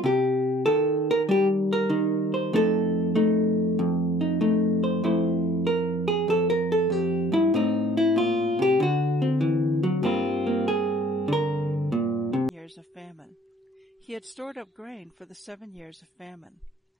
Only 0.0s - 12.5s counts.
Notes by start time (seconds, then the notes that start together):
0.04 C3 G4
0.66 D#3 A4
1.11 A#4
1.29 G3 G4
1.73 A#4
1.90 D#3 D#4
2.34 C5
2.53 F2 A3 D#4 A4
3.15 A3 D#4
3.79 F2
4.21 D#4
4.41 A3 D#4
4.84 C5
5.04 F2 A3 E4 C5
5.67 A#4
6.08 G#4
6.28 F2 A4
6.50 A#4
6.72 A4
6.90 F2 G4
7.32 G2 E4
7.54 A2 C4 D#4
7.97 E4
8.16 A#2 F4
8.59 C3 G4
8.80 D3 F#4
9.22 C4
9.41 E3
9.83 F#3
10.03 G2 G3 A#3 C4 F4
10.47 A#3
10.68 G#4
11.28 D3
11.33 A#4
11.92 A#2
12.33 C3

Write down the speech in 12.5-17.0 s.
years of famine. He had stored up grain for the seven years of famine.